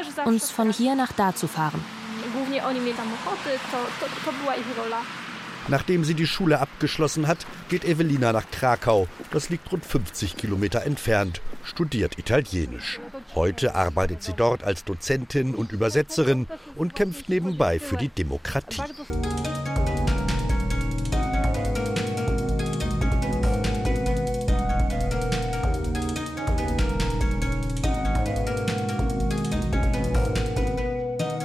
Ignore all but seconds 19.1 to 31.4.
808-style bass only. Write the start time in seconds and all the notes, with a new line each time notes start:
Already playing: D#2
19.76 D#2
20.08 D#1
20.49 D#1
21.12 G#1
21.44 G#2
22.28 G#1
22.80 D#2
22.91 G#1
23.01 G#1
23.12 G#1
23.33 A#1
23.43 G#2
23.85 G#1
24.48 D#1
24.80 D#1
25.63 D#2
26.47 D#2
26.79 D#1
27.21 D#1
27.84 G#1
28.15 G#2
28.99 G#1
29.52 D#2
29.62 G#1
29.72 G#1
29.83 G#1
30.04 A#1
30.15 G#2
30.56 G#1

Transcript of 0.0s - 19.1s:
uns von hier nach da zu fahren. Nachdem sie die Schule abgeschlossen hat, geht Evelina nach Krakau. Das liegt rund 50 Kilometer entfernt, studiert Italienisch. Heute arbeitet sie dort als Dozentin und Übersetzerin und kämpft nebenbei für die Demokratie.